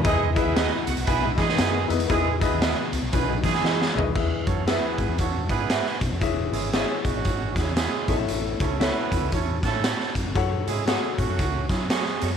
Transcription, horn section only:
X:1
M:4/4
L:1/16
Q:"Swing" 1/4=116
K:E
V:1 name="Horn section"
[G,EG]2 [B,EGB]4 z2 [B,EGB]2 [G,DG]4 z2 | [G,EG]2 [B,EGB]4 z2 [B,EGB]2 [G,EG]4 z2 | z2 [CFAc]2 [B,EGB]4 [CFAc]2 [B,EGB]4 z2 | z2 [G,CEG]2 [G,CEG]2 [F,G,CF]4 [G,CEG]2 [G,CEG]3 z |
z2 [CEAc]2 [B,CEB]4 [CEAc]2 [A,CEA]4 z2 | z2 [G,CEG]2 [G,CEG]2 [F,A,CF]4 [G,CEG]2 [G,A,CG]3 z |]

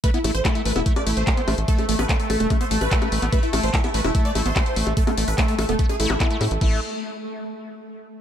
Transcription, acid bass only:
X:1
M:4/4
L:1/16
Q:1/4=146
K:Am
V:1 name="Acid bass"
A, B, A, z A, A, A, B, A, z A, A, A, B, A, z | A, A, A, B, A, z A, A, A, B, A, z A, A, A, B, | A, z A, A, A, B, A, z A, A, A, B, A, z A, A, | A, B, A, z A, A, A, B, A, z E A, B, A, A, z |
A,2 z12 z2 |]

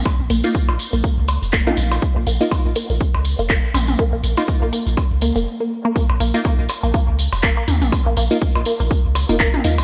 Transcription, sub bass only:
X:1
M:4/4
L:1/16
Q:"Swing 16ths" 1/4=122
K:Bbm
V:1 name="Sub bass" clef=bass
z B,,, B,,, z2 B,,, z B,,, z D,,2 F,,,2 z B,,,2 | z B,,, B,,, z2 B,,, z B,,, z D,,2 F,,,2 z B,,,2 | z B,,, B,,, z2 B,,, z B,,, z D,,2 F,,, z4 | z B,,, B,,, z2 B,,, z B,,, z D,,2 F,,,2 z E,, B,,, |
z B,,, B,,, z2 B,,, z B,,, z D,,2 F,,,2 z E,, B,,, |]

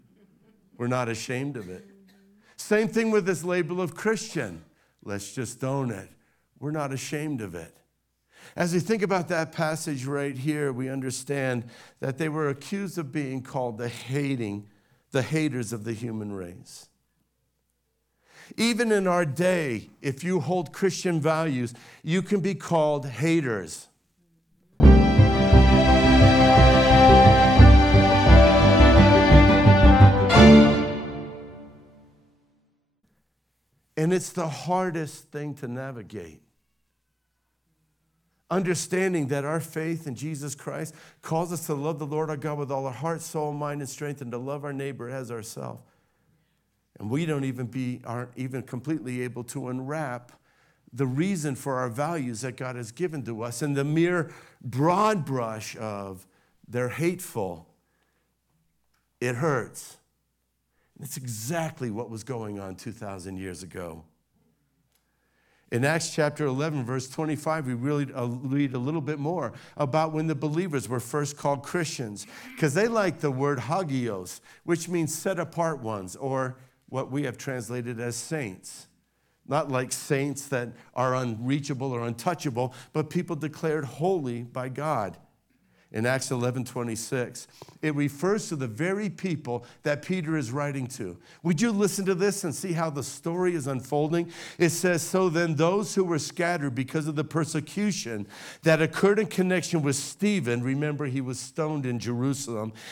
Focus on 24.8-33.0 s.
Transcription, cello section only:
X:1
M:4/4
L:1/16
Q:1/4=87
K:C
V:1 name="Cello section" clef=bass
C,, z C,, C,, C,, C,, C,, C,, C,, C,, C,, C,, C,, C,, C,, C,, | G,, z G,, G,, G,, G,, G,, G,, G,, G,, G,, G,, G,, G,, G,, G,, | D,,2 z12 z2 |]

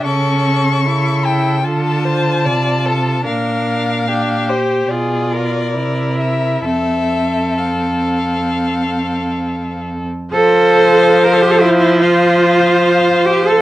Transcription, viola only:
X:1
M:4/4
L:1/16
Q:1/4=72
K:F
V:1 name="Viola"
^C4 E2 E2 F8 | D4 D2 G2 F4 E4 | C12- C3 z | F,16 |]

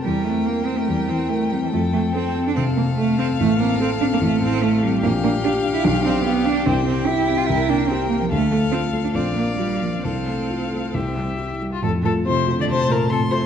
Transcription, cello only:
X:1
M:4/4
L:1/16
Q:1/4=144
K:F
V:1 name="Cello"
G,2 A,2 B,2 C A, G,2 C2 A,2 G, E, | A,2 A,2 C3 D C2 B,2 A,2 C2 | A,2 B,2 C2 D B, A,2 C2 A,2 G, z | B,2 B,2 D3 E D2 C2 =B,2 D2 |
C2 C2 E3 F E2 D2 C2 B, F, | A,2 A,2 C3 D C2 B,2 G,2 F,2 | C12 z4 | A,,2 A,,2 C,3 D, C,2 B,,2 A,,2 C,2 |]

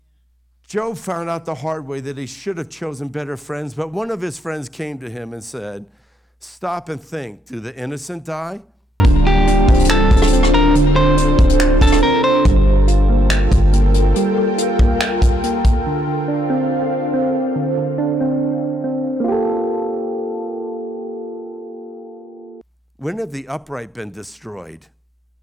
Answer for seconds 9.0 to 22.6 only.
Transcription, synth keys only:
X:1
M:4/4
L:1/8
Q:1/4=141
K:Gm
V:1 name="Synth keys"
D, D, D C3 C2 | D, D, D C3 C2 | G, G, F B,3 B,2 | G, G, F B,3 B,2 |
D, D, D C3 C2 | D, D, D C3 C2 | [B,FGA]8- | [B,FGA]8 |]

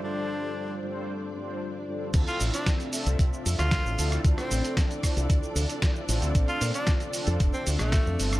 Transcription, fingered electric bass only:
X:1
M:4/4
L:1/16
Q:1/4=114
K:Dm
V:1 name="Fingered electric bass" clef=bass
z16 | D,, z A,,, z4 C,, C,, z F,, D,, z A,,, D,, z | D,, z A,,, z4 C,, D,, z D,, z3 A,,, D,, | B,,, z B,, z4 F,, F,,, z D,, B,,, z F,, G,,, z |]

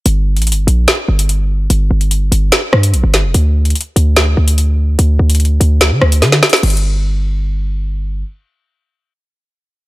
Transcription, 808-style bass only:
X:1
M:4/4
L:1/16
Q:1/4=146
K:Gm
V:1 name="808-style bass" clef=bass
G,,,3 A,,,3/2 G,,,3/2 B,,,2 z2 G,,,6 | G,,,2 G,,,4 G,,,2 z2 G,,2 B,,, G,,,2 F,,, | D,,4 z2 D,,4 D,,6 | D,,2 D,,4 D,,3 D, D,,2 D,2 z2 |
G,,,16 | z16 |]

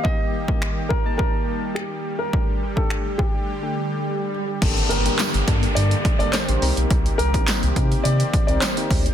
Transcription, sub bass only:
X:1
M:4/4
L:1/16
Q:1/4=105
K:Gm
V:1 name="Sub bass" clef=bass
z16 | z16 | G,,,2 G,,,2 z G,,, G,,2 G,,2 z G,,, z A,,, C,, =B,,, | C,,2 C,,2 z C,, C,2 C,2 z C,, z2 D,,2 |]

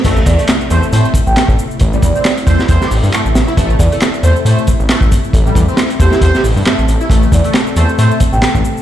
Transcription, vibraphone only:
X:1
M:4/4
L:1/16
Q:"Swing 16ths" 1/4=136
K:Am
V:1 name="Vibraphone"
z2 d z8 g z4 | z2 d d z12 | z2 d z3 c z8 z | A A z4 G G z8 |
z2 d z8 g z4 |]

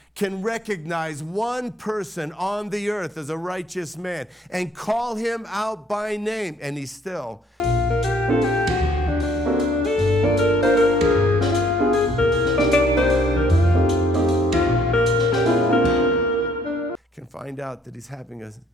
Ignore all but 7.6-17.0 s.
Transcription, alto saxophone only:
X:1
M:3/4
L:1/8
Q:"Swing" 1/4=154
K:Bb
V:1 name="Alto saxophone"
F B G A G _G- | _G D D3 A- | A d B c B _A- | _A F F2 A B- |
B d d c2 B | F4 z F- | F B2 G F B- | B4 D F |]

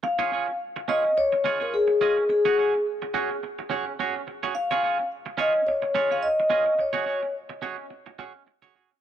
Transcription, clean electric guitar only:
X:1
M:4/4
L:1/16
Q:"Swing 16ths" 1/4=106
K:Db
V:1 name="Clean electric guitar"
z [DFAd] [DFAd] z3 [DFAd]2 z2 [DFAd] [DFAd] z2 [DFAe]2 | z [DGAd] [DGAd] z3 [DGAd]2 z2 [DGAd]2 [DGAd]2 z [DGAd] | z [DFAd] [DFAd] z3 [DFAd]2 z2 [DFAd] [DFAd] z2 [DFAe]2 | z [DGAd] [DGAd] z3 [DGAd]2 z2 [DGAd]2 z [DGAd] [DGAd] z |]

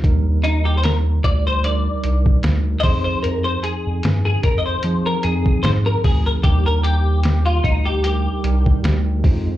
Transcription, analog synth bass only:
X:1
M:4/4
L:1/16
Q:"Swing 16ths" 1/4=75
K:Eb
V:1 name="Analog synth bass" clef=bass
E,,6 D,,4 C,,2 D,,2 F,,2 | F,,2 z F,, G,,2 F,,2 F,2 F,,2 A,,2 D,,2 | E,,6 D,,4 C,,2 D,,2 F,,2 |]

